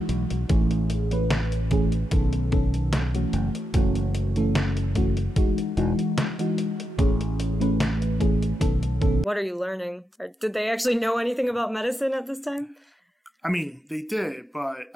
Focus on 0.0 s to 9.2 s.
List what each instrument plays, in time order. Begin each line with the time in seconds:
Already playing: fm electric piano E3 G#3 D#4 F#4
0.09 fingered electric bass B1, closed hi-hat
0.30 fingered electric bass B1, closed hi-hat
0.49 fingered electric bass A1, fm electric piano E3 A3 C#4 G#4, kick, closed hi-hat
0.71 closed hi-hat
0.90 closed hi-hat
1.11 fm electric piano E3 A3 C#4 B4, closed hi-hat
1.30 snare, closed hi-hat
1.52 closed hi-hat
1.71 fm electric piano E3 A3 C#4 G#4, kick, closed hi-hat
1.92 closed hi-hat
2.11 fingered electric bass B1, fm electric piano D#3 B3 C#4 A4, kick, closed hi-hat
2.33 closed hi-hat
2.51 fm electric piano D#3 B3 C#4 A4, kick, closed hi-hat
2.74 closed hi-hat
2.93 snare, closed hi-hat
3.14 fm electric piano E3 A3 C#4 F#4, closed hi-hat
3.33 fingered electric bass F#1, closed hi-hat
3.55 closed hi-hat
3.74 fingered electric bass F#1, fm electric piano E3 A3 C#4 F#4, kick, closed hi-hat
3.95 closed hi-hat
4.15 closed hi-hat
4.36 fm electric piano E3 A3 C#4 A4, closed hi-hat
4.55 snare, closed hi-hat
4.77 closed hi-hat
4.95 fm electric piano E3 A3 C#4 F#4, kick, closed hi-hat
5.17 closed hi-hat
5.36 fm electric piano E3 G#3 D#4 F#4, kick, closed hi-hat
5.58 closed hi-hat
5.77 fingered electric bass E1, fm electric piano E3 G#3 D#4 F#4, closed hi-hat
5.99 closed hi-hat
6.18 snare, closed hi-hat
6.39 fm electric piano E3 G#3 D#4 F#4, closed hi-hat
6.58 closed hi-hat
6.80 closed hi-hat
6.98 fingered electric bass A1, fm electric piano E3 A3 C#4 G#4, kick, closed hi-hat
7.21 closed hi-hat
7.40 closed hi-hat
7.60 fm electric piano E3 A3 C#4 B4, closed hi-hat
7.80 snare, closed hi-hat
8.02 closed hi-hat
8.19 fm electric piano E3 A3 C#4 G#4, kick, closed hi-hat
8.43 closed hi-hat
8.60 fingered electric bass B1, fm electric piano D#3 B3 C#4 A4, kick, closed hi-hat
8.83 closed hi-hat
9.01 fm electric piano D#3 B3 C#4 A4, kick, closed hi-hat